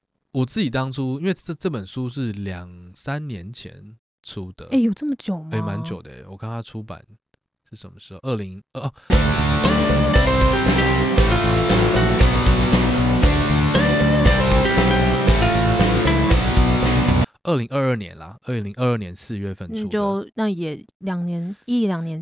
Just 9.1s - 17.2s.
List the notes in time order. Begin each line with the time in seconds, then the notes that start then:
9.11 D2 D3 A3 D4 F#4 D5, kick, open hi-hat, cowbell
9.38 D2, open hi-hat
9.64 D2 D5, snare, open hi-hat, cowbell
9.79 snare
9.90 C#2, open hi-hat, cowbell
10.13 C2 C3 G3 C4 E4 C5 D5, kick, open hi-hat, cowbell
10.27 C5
10.41 kick, open hi-hat
10.53 G4, snare
10.66 C2, snare, open hi-hat, cowbell
10.78 G4
10.93 open hi-hat
11.16 A1 A2 E3 A3 C#5 E5, kick, open hi-hat, cowbell
11.31 F4
11.44 A1, open hi-hat
11.69 A1, snare, open hi-hat, cowbell
11.94 A#1 F#4, open hi-hat, cowbell
12.19 B1 B2 F#3 B3 F#4 D5, kick, open hi-hat, cowbell
12.46 B1, kick, open hi-hat
12.60 snare
12.72 B1, snare, open hi-hat, cowbell
12.98 B1, open hi-hat
13.22 D2 D3 A3 D4 F#4 D5, kick, open hi-hat, cowbell
13.49 D2, open hi-hat
13.74 D2 D5, snare, open hi-hat, cowbell
13.89 snare
14.00 D2, open hi-hat, cowbell
14.24 C2 C3 G3 C4 E4 C5 D5, kick, open hi-hat, cowbell
14.40 C5
14.52 kick, open hi-hat
14.65 G4, snare
14.77 B1, snare, open hi-hat, cowbell
14.91 G4
15.03 open hi-hat
15.27 A1 A2 E3 A3 C#5 E5, kick, open hi-hat, cowbell
15.42 F4
15.54 A1, open hi-hat
15.79 A1, snare, open hi-hat, cowbell
15.94 snare
16.05 C#2 E4, open hi-hat, cowbell
16.29 B1 B2 F#3 B3 F#4 D5, kick, open hi-hat, cowbell
16.57 B1, kick, open hi-hat
16.82 B1, snare, cowbell
16.96 high tom
17.08 B1, mid tom
17.21 floor tom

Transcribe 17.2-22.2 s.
二零二二年啦，二零二二年四月份出的，就那也两年一两年前。